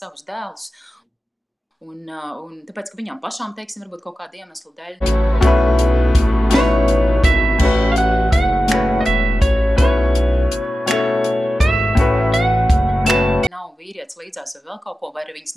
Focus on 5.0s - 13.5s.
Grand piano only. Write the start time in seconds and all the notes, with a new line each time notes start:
Already playing: A2 A3 C#4 F#4 A4 B4
5.41 B2 A3 C#4
5.45 E4 B4
6.50 B2 A3 C#4
6.54 D#4 B4
6.61 E4
7.58 A2 A3 C#4
7.63 F#4 B4
8.68 A2 A3 C#4
8.72 F#4 B4
9.76 B2 A3 C#4
9.81 E4 B4
10.86 B2 A3 C#4
10.91 E4 A4
11.95 A2 A3 C#4
11.99 F#4 B4
13.04 A2 A3 B3
13.09 F#4 B4
13.14 C#4